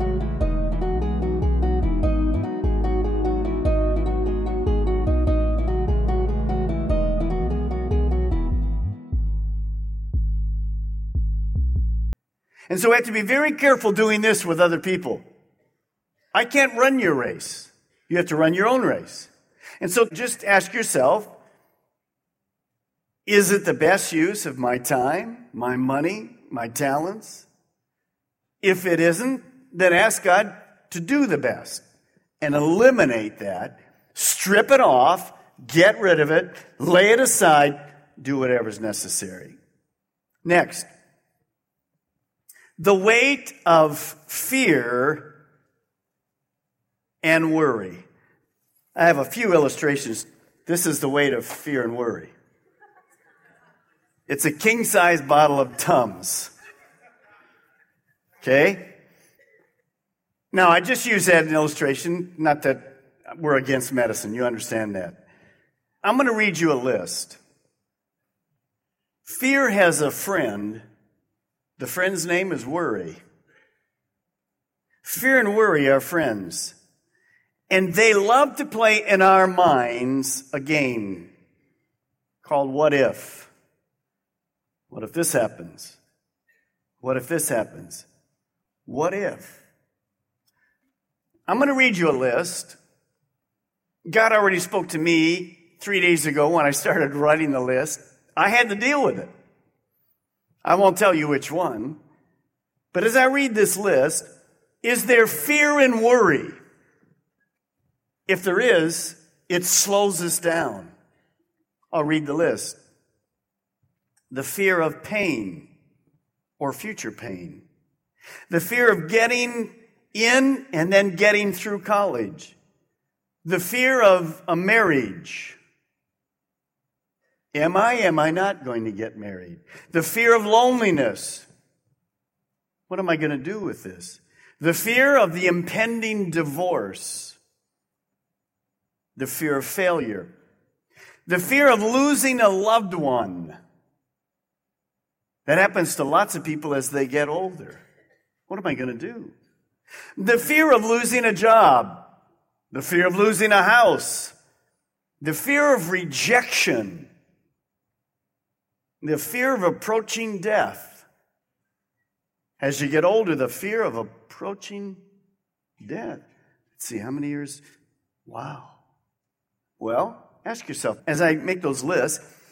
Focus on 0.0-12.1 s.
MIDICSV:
0, 0, Header, 1, 4, 480
1, 0, Start_track
1, 0, Tempo, 405405
1, 483, Time_signature, 4, 2, 24, 8
1, 14362, End_track
2, 0, Start_track
2, 0, Title_t, "Steel-string acoustic guitar"
2, 0, Program_c, 0, 25
2, 2, Note_on_c, 0, 66, 92
2, 12, Note_on_c, 0, 54, 75
2, 189, Note_off_c, 0, 66, 0
2, 195, Note_off_c, 0, 54, 0
2, 241, Note_on_c, 0, 64, 83
2, 251, Note_on_c, 0, 52, 62
2, 428, Note_off_c, 0, 64, 0
2, 434, Note_off_c, 0, 52, 0
2, 480, Note_on_c, 0, 63, 101
2, 490, Note_on_c, 0, 75, 84
2, 827, Note_off_c, 0, 63, 0
2, 832, Note_off_c, 0, 75, 0
2, 849, Note_on_c, 0, 64, 78
2, 859, Note_on_c, 0, 52, 68
2, 937, Note_off_c, 0, 64, 0
2, 943, Note_off_c, 0, 52, 0
2, 963, Note_on_c, 0, 66, 86
2, 973, Note_on_c, 0, 54, 71
2, 1149, Note_off_c, 0, 66, 0
2, 1155, Note_off_c, 0, 54, 0
2, 1202, Note_on_c, 0, 68, 90
2, 1211, Note_on_c, 0, 56, 65
2, 1388, Note_off_c, 0, 68, 0
2, 1394, Note_off_c, 0, 56, 0
2, 1444, Note_on_c, 0, 66, 92
2, 1453, Note_on_c, 0, 54, 64
2, 1630, Note_off_c, 0, 66, 0
2, 1635, Note_off_c, 0, 54, 0
2, 1681, Note_on_c, 0, 68, 83
2, 1690, Note_on_c, 0, 56, 63
2, 1868, Note_off_c, 0, 68, 0
2, 1874, Note_off_c, 0, 56, 0
2, 1923, Note_on_c, 0, 66, 83
2, 1932, Note_on_c, 0, 54, 62
2, 2109, Note_off_c, 0, 66, 0
2, 2115, Note_off_c, 0, 54, 0
2, 2162, Note_on_c, 0, 64, 74
2, 2171, Note_on_c, 0, 52, 68
2, 2348, Note_off_c, 0, 64, 0
2, 2354, Note_off_c, 0, 52, 0
2, 2403, Note_on_c, 0, 63, 101
2, 2413, Note_on_c, 0, 75, 75
2, 2748, Note_off_c, 0, 63, 0
2, 2753, Note_off_c, 0, 75, 0
2, 2769, Note_on_c, 0, 64, 77
2, 2778, Note_on_c, 0, 52, 63
2, 2857, Note_off_c, 0, 64, 0
2, 2863, Note_off_c, 0, 52, 0
2, 2882, Note_on_c, 0, 66, 82
2, 2891, Note_on_c, 0, 54, 68
2, 3068, Note_off_c, 0, 66, 0
2, 3074, Note_off_c, 0, 54, 0
2, 3122, Note_on_c, 0, 68, 80
2, 3131, Note_on_c, 0, 56, 58
2, 3308, Note_off_c, 0, 68, 0
2, 3314, Note_off_c, 0, 56, 0
2, 3361, Note_on_c, 0, 66, 99
2, 3370, Note_on_c, 0, 54, 82
2, 3548, Note_off_c, 0, 66, 0
2, 3554, Note_off_c, 0, 54, 0
2, 3603, Note_on_c, 0, 68, 81
2, 3613, Note_on_c, 0, 56, 61
2, 3789, Note_off_c, 0, 68, 0
2, 3795, Note_off_c, 0, 56, 0
2, 3843, Note_on_c, 0, 66, 101
2, 3853, Note_on_c, 0, 54, 74
2, 4029, Note_off_c, 0, 66, 0
2, 4035, Note_off_c, 0, 54, 0
2, 4081, Note_on_c, 0, 64, 80
2, 4091, Note_on_c, 0, 52, 61
2, 4268, Note_off_c, 0, 64, 0
2, 4274, Note_off_c, 0, 52, 0
2, 4322, Note_on_c, 0, 63, 107
2, 4332, Note_on_c, 0, 75, 82
2, 4668, Note_off_c, 0, 63, 0
2, 4673, Note_off_c, 0, 75, 0
2, 4691, Note_on_c, 0, 64, 77
2, 4700, Note_on_c, 0, 52, 62
2, 4778, Note_off_c, 0, 64, 0
2, 4784, Note_off_c, 0, 52, 0
2, 4805, Note_on_c, 0, 66, 85
2, 4814, Note_on_c, 0, 54, 68
2, 4990, Note_off_c, 0, 66, 0
2, 4996, Note_off_c, 0, 54, 0
2, 5042, Note_on_c, 0, 68, 78
2, 5052, Note_on_c, 0, 56, 67
2, 5229, Note_off_c, 0, 68, 0
2, 5235, Note_off_c, 0, 56, 0
2, 5282, Note_on_c, 0, 66, 84
2, 5292, Note_on_c, 0, 54, 71
2, 5469, Note_off_c, 0, 66, 0
2, 5474, Note_off_c, 0, 54, 0
2, 5523, Note_on_c, 0, 68, 86
2, 5532, Note_on_c, 0, 56, 64
2, 5709, Note_off_c, 0, 68, 0
2, 5715, Note_off_c, 0, 56, 0
2, 5762, Note_on_c, 0, 66, 87
2, 5772, Note_on_c, 0, 54, 65
2, 5949, Note_off_c, 0, 66, 0
2, 5955, Note_off_c, 0, 54, 0
2, 5999, Note_on_c, 0, 63, 80
2, 6009, Note_on_c, 0, 75, 58
2, 6187, Note_off_c, 0, 63, 0
2, 6193, Note_off_c, 0, 75, 0
2, 6240, Note_on_c, 0, 63, 105
2, 6249, Note_on_c, 0, 75, 75
2, 6586, Note_off_c, 0, 63, 0
2, 6591, Note_off_c, 0, 75, 0
2, 6610, Note_on_c, 0, 64, 75
2, 6619, Note_on_c, 0, 52, 64
2, 6697, Note_off_c, 0, 64, 0
2, 6703, Note_off_c, 0, 52, 0
2, 6719, Note_on_c, 0, 66, 91
2, 6729, Note_on_c, 0, 54, 64
2, 6907, Note_off_c, 0, 66, 0
2, 6913, Note_off_c, 0, 54, 0
2, 6962, Note_on_c, 0, 68, 82
2, 6972, Note_on_c, 0, 56, 65
2, 7148, Note_off_c, 0, 68, 0
2, 7154, Note_off_c, 0, 56, 0
2, 7202, Note_on_c, 0, 66, 107
2, 7211, Note_on_c, 0, 54, 71
2, 7388, Note_off_c, 0, 66, 0
2, 7394, Note_off_c, 0, 54, 0
2, 7443, Note_on_c, 0, 68, 81
2, 7453, Note_on_c, 0, 56, 53
2, 7629, Note_off_c, 0, 68, 0
2, 7635, Note_off_c, 0, 56, 0
2, 7684, Note_on_c, 0, 66, 95
2, 7692, Note_on_c, 0, 54, 74
2, 7869, Note_off_c, 0, 66, 0
2, 7875, Note_off_c, 0, 54, 0
2, 7921, Note_on_c, 0, 64, 84
2, 7931, Note_on_c, 0, 52, 60
2, 8108, Note_off_c, 0, 64, 0
2, 8114, Note_off_c, 0, 52, 0
2, 8162, Note_on_c, 0, 63, 102
2, 8171, Note_on_c, 0, 75, 82
2, 8507, Note_off_c, 0, 63, 0
2, 8512, Note_off_c, 0, 75, 0
2, 8528, Note_on_c, 0, 64, 80
2, 8538, Note_on_c, 0, 52, 68
2, 8616, Note_off_c, 0, 64, 0
2, 8622, Note_off_c, 0, 52, 0
2, 8643, Note_on_c, 0, 66, 90
2, 8653, Note_on_c, 0, 54, 68
2, 8829, Note_off_c, 0, 66, 0
2, 8835, Note_off_c, 0, 54, 0
2, 8882, Note_on_c, 0, 68, 88
2, 8891, Note_on_c, 0, 56, 67
2, 9069, Note_off_c, 0, 68, 0
2, 9074, Note_off_c, 0, 56, 0
2, 9125, Note_on_c, 0, 66, 93
2, 9134, Note_on_c, 0, 54, 65
2, 9310, Note_off_c, 0, 66, 0
2, 9316, Note_off_c, 0, 54, 0
2, 9363, Note_on_c, 0, 68, 82
2, 9372, Note_on_c, 0, 56, 66
2, 9549, Note_off_c, 0, 68, 0
2, 9554, Note_off_c, 0, 56, 0
2, 9603, Note_on_c, 0, 66, 82
2, 9612, Note_on_c, 0, 54, 63
2, 9789, Note_off_c, 0, 66, 0
2, 9795, Note_off_c, 0, 54, 0
2, 9843, Note_on_c, 0, 64, 77
2, 9852, Note_on_c, 0, 52, 66
2, 10029, Note_off_c, 0, 64, 0
2, 10035, Note_off_c, 0, 52, 0
2, 14362, End_track
3, 0, Start_track
3, 0, Title_t, "Ambient pad"
3, 0, Program_c, 1, 92
3, 0, Note_on_c, 1, 49, 79
3, 0, Note_on_c, 1, 52, 84
3, 0, Note_on_c, 1, 56, 73
3, 0, Note_on_c, 1, 57, 72
3, 463, Note_off_c, 1, 49, 0
3, 463, Note_off_c, 1, 52, 0
3, 463, Note_off_c, 1, 57, 0
3, 481, Note_on_c, 1, 59, 72
3, 481, Note_on_c, 1, 63, 79
3, 482, Note_on_c, 1, 52, 88
3, 2383, Note_off_c, 1, 52, 0
3, 2401, Note_on_c, 1, 66, 90
3, 6195, Note_off_c, 1, 59, 0
3, 6195, Note_off_c, 1, 63, 0
3, 6196, Note_off_c, 1, 56, 0
3, 6204, Note_off_c, 1, 66, 0
3, 6239, Note_on_c, 1, 57, 73
3, 6240, Note_on_c, 1, 49, 78
3, 6240, Note_on_c, 1, 52, 90
3, 6240, Note_on_c, 1, 56, 69
3, 8142, Note_off_c, 1, 49, 0
3, 8142, Note_off_c, 1, 57, 0
3, 8162, Note_on_c, 1, 51, 78
3, 8162, Note_on_c, 1, 59, 72
3, 10043, Note_off_c, 1, 52, 0
3, 10043, Note_off_c, 1, 56, 0
3, 10063, Note_off_c, 1, 51, 0
3, 10063, Note_off_c, 1, 59, 0
3, 14362, End_track
4, 0, Start_track
4, 0, Title_t, "808-style bass"
4, 0, Program_c, 2, 38
4, 0, Note_on_c, 2, 33, 110
4, 435, Note_off_c, 2, 33, 0
4, 483, Note_on_c, 2, 28, 109
4, 1090, Note_on_c, 2, 35, 101
4, 1107, Note_off_c, 2, 28, 0
4, 1653, Note_off_c, 2, 35, 0
4, 1683, Note_on_c, 2, 35, 106
4, 2144, Note_off_c, 2, 35, 0
4, 2163, Note_on_c, 2, 28, 109
4, 2393, Note_off_c, 2, 28, 0
4, 2403, Note_on_c, 2, 32, 110
4, 2770, Note_on_c, 2, 44, 98
4, 2788, Note_off_c, 2, 32, 0
4, 2877, Note_off_c, 2, 44, 0
4, 3122, Note_on_c, 2, 32, 106
4, 4275, Note_off_c, 2, 32, 0
4, 4322, Note_on_c, 2, 32, 113
4, 5475, Note_off_c, 2, 32, 0
4, 5523, Note_on_c, 2, 32, 108
4, 5983, Note_off_c, 2, 32, 0
4, 6002, Note_on_c, 2, 35, 111
4, 6233, Note_off_c, 2, 35, 0
4, 6243, Note_on_c, 2, 33, 114
4, 6934, Note_off_c, 2, 33, 0
4, 6963, Note_on_c, 2, 33, 109
4, 8115, Note_off_c, 2, 33, 0
4, 8163, Note_on_c, 2, 28, 109
4, 8770, Note_on_c, 2, 35, 101
4, 8788, Note_off_c, 2, 28, 0
4, 9333, Note_off_c, 2, 35, 0
4, 9362, Note_on_c, 2, 35, 108
4, 9823, Note_off_c, 2, 35, 0
4, 9844, Note_on_c, 2, 28, 107
4, 10074, Note_off_c, 2, 28, 0
4, 10084, Note_on_c, 2, 32, 104
4, 10451, Note_on_c, 2, 44, 97
4, 10469, Note_off_c, 2, 32, 0
4, 10558, Note_off_c, 2, 44, 0
4, 10803, Note_on_c, 2, 32, 101
4, 11956, Note_off_c, 2, 32, 0
4, 12002, Note_on_c, 2, 32, 111
4, 13155, Note_off_c, 2, 32, 0
4, 13201, Note_on_c, 2, 32, 104
4, 13663, Note_off_c, 2, 32, 0
4, 13682, Note_on_c, 2, 35, 106
4, 13913, Note_off_c, 2, 35, 0
4, 13922, Note_on_c, 2, 33, 106
4, 14362, Note_off_c, 2, 33, 0
4, 14362, End_track
0, 0, End_of_file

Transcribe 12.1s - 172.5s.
And so we have to be very careful doing this with other people. I can't run your race. You have to run your own race. And so just ask yourself, is it the best use of my time, my money, my talents? If it isn't, then ask God to do the best and eliminate that, strip it off, get rid of it, lay it aside, do whatever's necessary. Next, the weight of fear and worry. I have a few illustrations. This is the weight of fear and worry. It's a king size bottle of Tums. Okay? Now, I just use that as an illustration, not that we're against medicine. You understand that. I'm going to read you a list. Fear has a friend. The friend's name is worry. Fear and worry are friends. And they love to play in our minds a game called What If? What if this happens? What if this happens? What if? I'm going to read you a list. God already spoke to me three days ago when I started writing the list. I had to deal with it. I won't tell you which one. But as I read this list, is there fear and worry? If there is, it slows us down. I'll read the list the fear of pain or future pain, the fear of getting in and then getting through college, the fear of a marriage. Am I, am I not going to get married? The fear of loneliness. What am I going to do with this? The fear of the impending divorce. The fear of failure. The fear of losing a loved one. That happens to lots of people as they get older. What am I going to do? The fear of losing a job, the fear of losing a house, the fear of rejection, the fear of approaching death. As you get older, the fear of approaching death. Let's see, how many years? Wow. Well, ask yourself, as I make those lists,